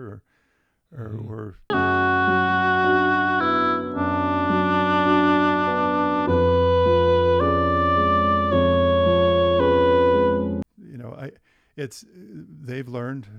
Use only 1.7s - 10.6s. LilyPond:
<<
  \new Staff \with { instrumentName = "Cor anglais" } { \time 4/4 \key b \dorian \tempo 4 = 54 fis'4. e'8 d'2 | b'4 d''4 cis''4 b'8. r16 | }
  \new Staff \with { instrumentName = "Grand piano" } { \time 4/4 \key b \dorian fis,8 fis8 <d' fis'>8 b8 fis,8 fis8 <d' fis'>8 b8 | eis,8 eis8 <cis' gis'>8 gis8 eis,8 eis8 <cis' gis'>8 gis8 | }
>>